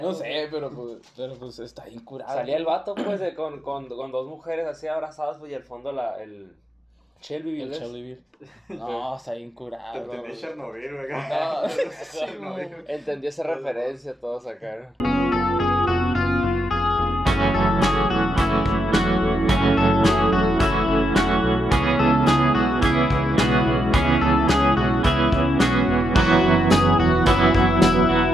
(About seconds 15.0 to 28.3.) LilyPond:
<<
  \new Staff \with { instrumentName = "Clean electric guitar" } { \time 4/4 \key fis \minor \tempo 4 = 108 cis'8 a'8 gis'8 fis'8 eis'4 gis'4 | cis'8 a'8 gis'8 fis'8 e'4 fis'4 | cis'8 a'8 gis'8 fis'8 e'4 fis'4 | cis'8 a'8 gis'8 fis'8 e'4 fis'4 |
cis'8 a'8 gis'8 fis'8 e'4 fis'4 | fis'4 gis'8 fis'8 e'8 e'8 e'4 | }
  \new Staff \with { instrumentName = "Analog synth pad" } { \time 4/4 \key fis \minor << { <b cis' eis'>1 | <fis cis' a'>1~ | <fis cis' a'>1 | <cis gis e'>1~ |
<cis gis e'>1 | <e' fis' fis''>1 | } \\ { r1 | e'1~ | e'1 | b1 |
cis'1 | b'1 | } >> }
  \new Staff \with { instrumentName = "Clean electric guitar" } { \time 4/4 \key fis \minor r1 | <fis, cis e a cis' fis'>4 <e a cis' fis'>4 <e a cis' fis'>4 <e a cis' fis'>4 | <fis, cis e a cis' fis'>4 <e a cis' fis'>4 <e a cis' fis'>4 <e a cis' fis'>4 | <cis e b cis' gis'>4 <e b cis' gis'>4 <e b cis' gis'>4 <e b cis' gis'>4 |
<cis e b cis' gis'>4 <e b cis' gis'>4 <e b cis' gis'>4 <e b cis' gis'>4 | <fis, e fis b e' fis'>2 <fis, e fis b e' fis'>4. <fis b e' fis'>8 | }
  \new Staff \with { instrumentName = "Analog synth bass" } { \clef bass \time 4/4 \key fis \minor fis,,8 fis,,8 fis,,8 eis,,8 fis,,8 fis,,8 eis,,8 eis,,8 | fis,,8 fis,,8 fis,,8 e,,8 fis,,8 fis,,8 e,,8 e,,8 | fis,,8 fis,,8 fis,,8 e,,8 fis,,8 fis,,8 e,,8 b,,8 | cis,8 cis,8 cis,8 b,,8 cis,8 cis,8 b,,8 b,,8 |
cis,8 cis,8 cis,8 b,,8 cis,8 cis,8 b,,8 e,,8 | fis,,8 fis,,8 fis,,8 e,,8 fis,,8 fis,,8 e,,8 e,,8 | }
  \new DrumStaff \with { instrumentName = "Drums" } \drummode { \time 4/4 r4 r4 r4 r4 | <hh bd>4 <hh sn>4 <hh bd>8 bd8 <hh sn>4 | <hh bd>4 <hh sn>4 <hh bd>4 <hh sn>4 | <hh bd>4 <hh sn>4 <hh bd>8 bd8 <hh sn>4 |
<hh bd>4 <hh sn>4 <hh bd>8 bd8 <hh sn>4 | <cymc bd>4 <hh sn tamb>4 <hh bd>8 bd8 <hh sn tamb>4 | }
>>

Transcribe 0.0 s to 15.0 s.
No sé, pero pues, pero pues está incurado. Salía el vato pues de, con, con, con, dos mujeres así abrazadas pues, y al fondo la, el... Shelbyville. El Shelbyville. No, está incurado. Entendí Chernobyl, No, Entendí esa referencia, todos acá.